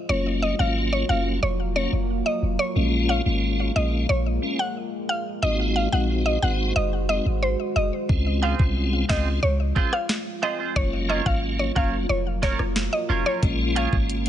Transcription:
Already playing: F4
0.09 F#1 F#3 A#3 C#4 F4 C#5
0.42 D#5
0.59 G#1 F#3 A#3 C#4 F4 F5
0.93 C#5
1.09 F#1 F#3 A#3 C#4 F4 F5
1.43 F1 C#5
1.76 F#3 A#3 C#4 F4 C#5
1.93 F#1
2.26 D#5
2.43 F1
2.59 C#5
2.76 A#1 G#3 A#3 C#4 F4
3.09 F5
3.26 G#1 G#3 A#3 C#4 F4
3.76 A#1 G#3 A#3 C#4 F4 D#5
4.09 A#1 C#5
4.42 G#3 A#3 C#4 F4
4.59 F#5
5.09 F5
5.42 G#1 D#3 G#3 C4 D#4 F#4 C5 D#5
5.76 F5
5.92 A#1 G#3 C4 D#4 F#4 F#5
6.26 D#5
6.42 G#1 G#3 C4 D#4 F#4 F#5
6.76 F#1 D#5
7.09 G#3 C4 D#4 F#4 D#5
7.26 G#1
7.43 C5
7.76 F#1 D#5
8.09 C#2 G#3 C4 C#4 F4, kick
8.42 C4 F4 G#4 C5 F5
8.59 C2 G#3 C4 C#4 F4, kick
9.09 C#2 G#3 C4 C#4 F4 G#4 C5 D#5, kick, snare
9.43 C#2 C#5
9.76 G#3 C4 C#4 F4 G#4 C5, kick
9.93 F5, cross-stick
10.09 snare
10.42 C4 F4 G#4 C5 D#5
10.59 C4 F4 G#4 C5
10.76 F#1 F#3 A#3 C#4 F4 C#5, kick
11.09 C#4 F4 A#4 C#5 D#5
11.26 G#1 F#3 A#3 C#4 F4 F5, kick
11.59 C#5
11.76 F#1 F#3 A#3 C#4 F4 A#4 C#5 F5, kick
12.09 F1 C#5
12.42 F#3 A#3 C#4 F4 A#4 C#5, kick, snare
12.59 F#1, cross-stick
12.76 snare
12.93 D#5
13.09 F1 C#4 F4 A#4 C#5
13.26 C#4 F4 A#4 C#5
13.42 A#1 C#3 G#3 A#3 C#4 F4, kick, closed hi-hat
13.76 A#3 F4 G#4 C#5 F5, closed hi-hat
13.92 G#1 G#3 A#3 C#4 F4, kick
14.10 closed hi-hat

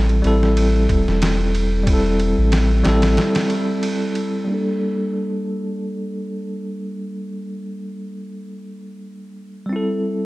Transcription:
Already playing: A1 G3 C4 E4 A4
0.09 ride
0.22 A1 G3 C4 E4, ride
0.27 A4
0.43 snare
0.57 ride
0.89 E1, kick, ride
1.08 E1, snare
1.22 snare, ride
1.55 ride
1.83 G3 C4, kick, ride
1.90 E4 A4
2.20 ride
2.38 A1
2.52 snare, ride
2.84 A1 G3 C4 E4, snare, ride
2.89 A4
3.02 snare, ride
3.17 snare, ride
3.35 snare, ride
3.50 ride
3.83 ride
4.15 ride
4.44 G3 A#3
4.51 D4 A4
9.66 G3 C4
9.73 E4 A4

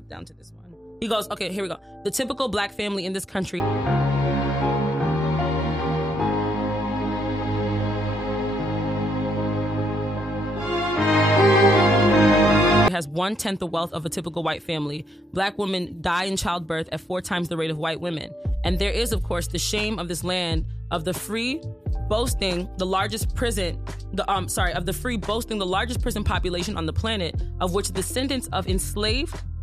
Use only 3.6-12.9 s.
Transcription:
Already playing: G#1 G#2 C4 D#4 G4 G#4 A#4 C5 G5 G#5 A#5 C6
3.86 C#2 C#4 F4 A#4 F5
4.23 C#4
4.61 F4 G#4 A#4 G#5
4.99 D#2 C#4 F4 G4 A#4 G5
5.39 C#4 F4 F5
5.79 F4 G4 A#4 G5
6.19 G#1 G#2 C4 D#4 G#4 G#5
6.60 C4
7.01 D#4
7.41 G#4
7.80 C5
8.19 G#4
8.59 D#3
8.97 C4
9.37 D#4
9.77 G#4
10.17 C5
10.57 C#4 F4 G#4 F5
10.97 G#1 G#2 D#3 C4 D#4 D#5 G#5 C6
11.36 C4 D#4 G4 G5
11.74 C#4 D#4 F4 F5
12.11 D#3 C4 D#4 C5 D#5 C6 D#6
12.48 C#4 D#4 F4 F5
12.85 G5

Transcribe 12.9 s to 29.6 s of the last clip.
has one tenth the wealth of a typical white family. Black women die in childbirth at four times the rate of white women. And there is, of course, the shame of this land of the free boasting the largest prison, the um, sorry, of the free boasting the largest prison population on the planet, of which descendants of enslaved